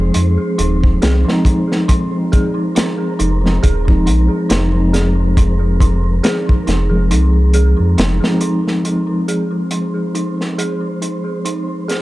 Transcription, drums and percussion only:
0, 0, Header, 1, 2, 480
1, 0, Start_track
1, 0, Key_signature, -4, "minor"
1, 0, Tempo, 869565
1, 1045, Time_signature, 4, 2, 24, 8
1, 6630, End_track
2, 0, Start_track
2, 0, Title_t, "Drums"
2, 78, Note_on_c, 9, 42, 79
2, 133, Note_off_c, 9, 42, 0
2, 324, Note_on_c, 9, 42, 64
2, 379, Note_off_c, 9, 42, 0
2, 461, Note_on_c, 9, 36, 87
2, 516, Note_off_c, 9, 36, 0
2, 564, Note_on_c, 9, 42, 79
2, 569, Note_on_c, 9, 38, 114
2, 619, Note_off_c, 9, 42, 0
2, 624, Note_off_c, 9, 38, 0
2, 709, Note_on_c, 9, 38, 51
2, 764, Note_off_c, 9, 38, 0
2, 800, Note_on_c, 9, 36, 91
2, 805, Note_on_c, 9, 42, 65
2, 855, Note_off_c, 9, 36, 0
2, 860, Note_off_c, 9, 42, 0
2, 948, Note_on_c, 9, 38, 42
2, 1003, Note_off_c, 9, 38, 0
2, 1043, Note_on_c, 9, 42, 86
2, 1044, Note_on_c, 9, 36, 101
2, 1098, Note_off_c, 9, 42, 0
2, 1099, Note_off_c, 9, 36, 0
2, 1285, Note_on_c, 9, 42, 55
2, 1287, Note_on_c, 9, 36, 89
2, 1340, Note_off_c, 9, 42, 0
2, 1342, Note_off_c, 9, 36, 0
2, 1524, Note_on_c, 9, 42, 85
2, 1532, Note_on_c, 9, 38, 114
2, 1579, Note_off_c, 9, 42, 0
2, 1587, Note_off_c, 9, 38, 0
2, 1764, Note_on_c, 9, 42, 66
2, 1819, Note_off_c, 9, 42, 0
2, 1908, Note_on_c, 9, 38, 33
2, 1963, Note_off_c, 9, 38, 0
2, 2006, Note_on_c, 9, 42, 76
2, 2008, Note_on_c, 9, 36, 103
2, 2062, Note_off_c, 9, 42, 0
2, 2063, Note_off_c, 9, 36, 0
2, 2143, Note_on_c, 9, 36, 97
2, 2198, Note_off_c, 9, 36, 0
2, 2246, Note_on_c, 9, 42, 70
2, 2301, Note_off_c, 9, 42, 0
2, 2484, Note_on_c, 9, 42, 87
2, 2490, Note_on_c, 9, 38, 117
2, 2539, Note_off_c, 9, 42, 0
2, 2545, Note_off_c, 9, 38, 0
2, 2726, Note_on_c, 9, 42, 60
2, 2731, Note_on_c, 9, 38, 48
2, 2782, Note_off_c, 9, 42, 0
2, 2786, Note_off_c, 9, 38, 0
2, 2965, Note_on_c, 9, 36, 97
2, 2965, Note_on_c, 9, 42, 77
2, 3020, Note_off_c, 9, 36, 0
2, 3020, Note_off_c, 9, 42, 0
2, 3204, Note_on_c, 9, 36, 93
2, 3209, Note_on_c, 9, 42, 62
2, 3260, Note_off_c, 9, 36, 0
2, 3265, Note_off_c, 9, 42, 0
2, 3444, Note_on_c, 9, 42, 76
2, 3449, Note_on_c, 9, 38, 106
2, 3499, Note_off_c, 9, 42, 0
2, 3504, Note_off_c, 9, 38, 0
2, 3584, Note_on_c, 9, 36, 83
2, 3639, Note_off_c, 9, 36, 0
2, 3684, Note_on_c, 9, 42, 63
2, 3691, Note_on_c, 9, 38, 54
2, 3739, Note_off_c, 9, 42, 0
2, 3747, Note_off_c, 9, 38, 0
2, 3924, Note_on_c, 9, 42, 73
2, 3979, Note_off_c, 9, 42, 0
2, 4160, Note_on_c, 9, 42, 68
2, 4215, Note_off_c, 9, 42, 0
2, 4406, Note_on_c, 9, 42, 81
2, 4413, Note_on_c, 9, 38, 104
2, 4461, Note_off_c, 9, 42, 0
2, 4469, Note_off_c, 9, 38, 0
2, 4548, Note_on_c, 9, 38, 62
2, 4603, Note_off_c, 9, 38, 0
2, 4640, Note_on_c, 9, 42, 59
2, 4695, Note_off_c, 9, 42, 0
2, 4789, Note_on_c, 9, 38, 36
2, 4844, Note_off_c, 9, 38, 0
2, 4885, Note_on_c, 9, 42, 64
2, 4940, Note_off_c, 9, 42, 0
2, 5125, Note_on_c, 9, 42, 61
2, 5180, Note_off_c, 9, 42, 0
2, 5359, Note_on_c, 9, 42, 76
2, 5414, Note_off_c, 9, 42, 0
2, 5603, Note_on_c, 9, 42, 49
2, 5659, Note_off_c, 9, 42, 0
2, 5745, Note_on_c, 9, 38, 30
2, 5800, Note_off_c, 9, 38, 0
2, 5844, Note_on_c, 9, 42, 75
2, 5899, Note_off_c, 9, 42, 0
2, 6084, Note_on_c, 9, 42, 55
2, 6139, Note_off_c, 9, 42, 0
2, 6323, Note_on_c, 9, 42, 67
2, 6378, Note_off_c, 9, 42, 0
2, 6565, Note_on_c, 9, 42, 49
2, 6572, Note_on_c, 9, 38, 44
2, 6620, Note_off_c, 9, 42, 0
2, 6627, Note_off_c, 9, 38, 0
2, 6630, End_track
0, 0, End_of_file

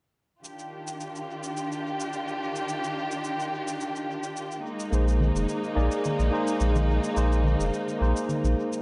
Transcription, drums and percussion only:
0, 0, Header, 1, 2, 480
1, 0, Start_track
1, 0, Tempo, 560748
1, 374, Time_signature, 4, 2, 24, 8
1, 7546, End_track
2, 0, Start_track
2, 0, Title_t, "Drums"
2, 380, Note_on_c, 9, 82, 50
2, 465, Note_off_c, 9, 82, 0
2, 505, Note_on_c, 9, 82, 29
2, 590, Note_off_c, 9, 82, 0
2, 748, Note_on_c, 9, 82, 61
2, 833, Note_off_c, 9, 82, 0
2, 859, Note_on_c, 9, 82, 47
2, 945, Note_off_c, 9, 82, 0
2, 989, Note_on_c, 9, 82, 27
2, 1074, Note_off_c, 9, 82, 0
2, 1226, Note_on_c, 9, 82, 58
2, 1312, Note_off_c, 9, 82, 0
2, 1342, Note_on_c, 9, 82, 44
2, 1427, Note_off_c, 9, 82, 0
2, 1472, Note_on_c, 9, 82, 30
2, 1557, Note_off_c, 9, 82, 0
2, 1713, Note_on_c, 9, 82, 56
2, 1798, Note_off_c, 9, 82, 0
2, 1823, Note_on_c, 9, 82, 48
2, 1908, Note_off_c, 9, 82, 0
2, 1951, Note_on_c, 9, 82, 30
2, 2037, Note_off_c, 9, 82, 0
2, 2188, Note_on_c, 9, 82, 59
2, 2274, Note_off_c, 9, 82, 0
2, 2299, Note_on_c, 9, 82, 52
2, 2385, Note_off_c, 9, 82, 0
2, 2429, Note_on_c, 9, 82, 31
2, 2515, Note_off_c, 9, 82, 0
2, 2664, Note_on_c, 9, 82, 62
2, 2749, Note_off_c, 9, 82, 0
2, 2775, Note_on_c, 9, 82, 48
2, 2860, Note_off_c, 9, 82, 0
2, 2907, Note_on_c, 9, 82, 29
2, 2993, Note_off_c, 9, 82, 0
2, 3146, Note_on_c, 9, 82, 63
2, 3232, Note_off_c, 9, 82, 0
2, 3257, Note_on_c, 9, 82, 47
2, 3342, Note_off_c, 9, 82, 0
2, 3387, Note_on_c, 9, 82, 31
2, 3473, Note_off_c, 9, 82, 0
2, 3623, Note_on_c, 9, 82, 57
2, 3709, Note_off_c, 9, 82, 0
2, 3737, Note_on_c, 9, 82, 49
2, 3822, Note_off_c, 9, 82, 0
2, 3864, Note_on_c, 9, 82, 32
2, 3949, Note_off_c, 9, 82, 0
2, 4106, Note_on_c, 9, 82, 59
2, 4191, Note_off_c, 9, 82, 0
2, 4219, Note_on_c, 9, 82, 50
2, 4305, Note_off_c, 9, 82, 0
2, 4349, Note_on_c, 9, 82, 32
2, 4434, Note_off_c, 9, 82, 0
2, 4453, Note_on_c, 9, 63, 88
2, 4539, Note_off_c, 9, 63, 0
2, 4587, Note_on_c, 9, 82, 64
2, 4672, Note_off_c, 9, 82, 0
2, 4697, Note_on_c, 9, 82, 51
2, 4782, Note_off_c, 9, 82, 0
2, 4826, Note_on_c, 9, 82, 33
2, 4911, Note_off_c, 9, 82, 0
2, 5062, Note_on_c, 9, 82, 65
2, 5148, Note_off_c, 9, 82, 0
2, 5174, Note_on_c, 9, 82, 47
2, 5183, Note_on_c, 9, 63, 63
2, 5260, Note_off_c, 9, 82, 0
2, 5268, Note_off_c, 9, 63, 0
2, 5302, Note_on_c, 9, 82, 30
2, 5388, Note_off_c, 9, 82, 0
2, 5541, Note_on_c, 9, 82, 61
2, 5626, Note_off_c, 9, 82, 0
2, 5653, Note_on_c, 9, 82, 53
2, 5738, Note_off_c, 9, 82, 0
2, 5782, Note_on_c, 9, 82, 32
2, 5783, Note_on_c, 9, 63, 86
2, 5868, Note_off_c, 9, 82, 0
2, 5869, Note_off_c, 9, 63, 0
2, 6024, Note_on_c, 9, 82, 64
2, 6110, Note_off_c, 9, 82, 0
2, 6135, Note_on_c, 9, 82, 55
2, 6221, Note_off_c, 9, 82, 0
2, 6268, Note_on_c, 9, 82, 32
2, 6354, Note_off_c, 9, 82, 0
2, 6368, Note_on_c, 9, 63, 85
2, 6454, Note_off_c, 9, 63, 0
2, 6508, Note_on_c, 9, 82, 64
2, 6594, Note_off_c, 9, 82, 0
2, 6623, Note_on_c, 9, 82, 49
2, 6708, Note_off_c, 9, 82, 0
2, 6749, Note_on_c, 9, 82, 31
2, 6835, Note_off_c, 9, 82, 0
2, 6989, Note_on_c, 9, 82, 65
2, 7074, Note_off_c, 9, 82, 0
2, 7095, Note_on_c, 9, 63, 59
2, 7099, Note_on_c, 9, 82, 47
2, 7181, Note_off_c, 9, 63, 0
2, 7185, Note_off_c, 9, 82, 0
2, 7229, Note_on_c, 9, 82, 32
2, 7315, Note_off_c, 9, 82, 0
2, 7470, Note_on_c, 9, 82, 59
2, 7546, Note_off_c, 9, 82, 0
2, 7546, End_track
0, 0, End_of_file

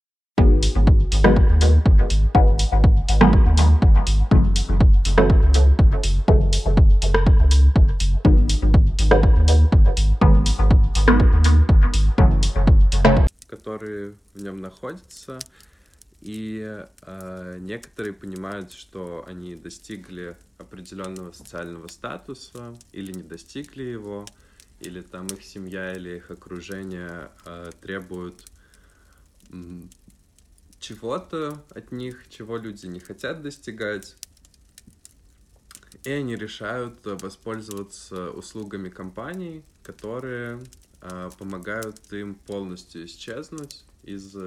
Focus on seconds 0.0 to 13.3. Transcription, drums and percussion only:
0, 0, Header, 1, 2, 480
1, 0, Start_track
1, 0, Tempo, 491803
1, 371, Time_signature, 4, 2, 24, 8
1, 12953, End_track
2, 0, Start_track
2, 0, Title_t, "Drums"
2, 371, Note_on_c, 9, 36, 112
2, 469, Note_off_c, 9, 36, 0
2, 611, Note_on_c, 9, 46, 80
2, 709, Note_off_c, 9, 46, 0
2, 851, Note_on_c, 9, 36, 121
2, 949, Note_off_c, 9, 36, 0
2, 1091, Note_on_c, 9, 46, 79
2, 1189, Note_off_c, 9, 46, 0
2, 1213, Note_on_c, 9, 37, 82
2, 1311, Note_off_c, 9, 37, 0
2, 1331, Note_on_c, 9, 36, 109
2, 1428, Note_off_c, 9, 36, 0
2, 1571, Note_on_c, 9, 46, 79
2, 1668, Note_off_c, 9, 46, 0
2, 1811, Note_on_c, 9, 36, 117
2, 1908, Note_off_c, 9, 36, 0
2, 2050, Note_on_c, 9, 46, 79
2, 2148, Note_off_c, 9, 46, 0
2, 2291, Note_on_c, 9, 36, 117
2, 2388, Note_off_c, 9, 36, 0
2, 2531, Note_on_c, 9, 46, 81
2, 2628, Note_off_c, 9, 46, 0
2, 2771, Note_on_c, 9, 36, 122
2, 2868, Note_off_c, 9, 36, 0
2, 3011, Note_on_c, 9, 46, 85
2, 3108, Note_off_c, 9, 46, 0
2, 3133, Note_on_c, 9, 37, 82
2, 3230, Note_off_c, 9, 37, 0
2, 3250, Note_on_c, 9, 36, 124
2, 3348, Note_off_c, 9, 36, 0
2, 3489, Note_on_c, 9, 46, 86
2, 3587, Note_off_c, 9, 46, 0
2, 3730, Note_on_c, 9, 36, 119
2, 3828, Note_off_c, 9, 36, 0
2, 3970, Note_on_c, 9, 46, 85
2, 4067, Note_off_c, 9, 46, 0
2, 4210, Note_on_c, 9, 36, 115
2, 4308, Note_off_c, 9, 36, 0
2, 4449, Note_on_c, 9, 46, 82
2, 4547, Note_off_c, 9, 46, 0
2, 4690, Note_on_c, 9, 36, 127
2, 4788, Note_off_c, 9, 36, 0
2, 4930, Note_on_c, 9, 46, 89
2, 5027, Note_off_c, 9, 46, 0
2, 5052, Note_on_c, 9, 37, 76
2, 5150, Note_off_c, 9, 37, 0
2, 5170, Note_on_c, 9, 36, 119
2, 5267, Note_off_c, 9, 36, 0
2, 5409, Note_on_c, 9, 46, 82
2, 5507, Note_off_c, 9, 46, 0
2, 5650, Note_on_c, 9, 36, 119
2, 5747, Note_off_c, 9, 36, 0
2, 5890, Note_on_c, 9, 46, 83
2, 5987, Note_off_c, 9, 46, 0
2, 6130, Note_on_c, 9, 36, 117
2, 6227, Note_off_c, 9, 36, 0
2, 6370, Note_on_c, 9, 46, 82
2, 6468, Note_off_c, 9, 46, 0
2, 6610, Note_on_c, 9, 36, 127
2, 6707, Note_off_c, 9, 36, 0
2, 6850, Note_on_c, 9, 46, 82
2, 6948, Note_off_c, 9, 46, 0
2, 6972, Note_on_c, 9, 37, 74
2, 7070, Note_off_c, 9, 37, 0
2, 7090, Note_on_c, 9, 36, 122
2, 7188, Note_off_c, 9, 36, 0
2, 7330, Note_on_c, 9, 46, 82
2, 7427, Note_off_c, 9, 46, 0
2, 7570, Note_on_c, 9, 36, 119
2, 7668, Note_off_c, 9, 36, 0
2, 7810, Note_on_c, 9, 46, 82
2, 7908, Note_off_c, 9, 46, 0
2, 8050, Note_on_c, 9, 36, 113
2, 8148, Note_off_c, 9, 36, 0
2, 8290, Note_on_c, 9, 46, 81
2, 8388, Note_off_c, 9, 46, 0
2, 8530, Note_on_c, 9, 36, 121
2, 8628, Note_off_c, 9, 36, 0
2, 8770, Note_on_c, 9, 46, 78
2, 8867, Note_off_c, 9, 46, 0
2, 8893, Note_on_c, 9, 37, 77
2, 8990, Note_off_c, 9, 37, 0
2, 9010, Note_on_c, 9, 36, 114
2, 9108, Note_off_c, 9, 36, 0
2, 9251, Note_on_c, 9, 46, 80
2, 9348, Note_off_c, 9, 46, 0
2, 9490, Note_on_c, 9, 36, 116
2, 9587, Note_off_c, 9, 36, 0
2, 9730, Note_on_c, 9, 46, 81
2, 9827, Note_off_c, 9, 46, 0
2, 9970, Note_on_c, 9, 36, 112
2, 10067, Note_off_c, 9, 36, 0
2, 10209, Note_on_c, 9, 46, 78
2, 10307, Note_off_c, 9, 46, 0
2, 10450, Note_on_c, 9, 36, 115
2, 10547, Note_off_c, 9, 36, 0
2, 10690, Note_on_c, 9, 46, 82
2, 10787, Note_off_c, 9, 46, 0
2, 10812, Note_on_c, 9, 37, 78
2, 10910, Note_off_c, 9, 37, 0
2, 10930, Note_on_c, 9, 36, 109
2, 11027, Note_off_c, 9, 36, 0
2, 11170, Note_on_c, 9, 46, 75
2, 11267, Note_off_c, 9, 46, 0
2, 11410, Note_on_c, 9, 36, 106
2, 11507, Note_off_c, 9, 36, 0
2, 11650, Note_on_c, 9, 46, 79
2, 11748, Note_off_c, 9, 46, 0
2, 11890, Note_on_c, 9, 36, 108
2, 11988, Note_off_c, 9, 36, 0
2, 12131, Note_on_c, 9, 46, 77
2, 12228, Note_off_c, 9, 46, 0
2, 12370, Note_on_c, 9, 36, 118
2, 12468, Note_off_c, 9, 36, 0
2, 12610, Note_on_c, 9, 46, 79
2, 12708, Note_off_c, 9, 46, 0
2, 12733, Note_on_c, 9, 37, 81
2, 12831, Note_off_c, 9, 37, 0
2, 12851, Note_on_c, 9, 36, 106
2, 12948, Note_off_c, 9, 36, 0
2, 12953, End_track
0, 0, End_of_file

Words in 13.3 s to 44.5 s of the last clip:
которые в нем находятся. И э, некоторые понимают, что они достигли определенного социального статуса или не достигли его, или там их семья или их окружение э, требуют чего-то от них, чего люди не хотят достигать. И они решают воспользоваться услугами компаний, которые э, помогают им полностью исчезнуть из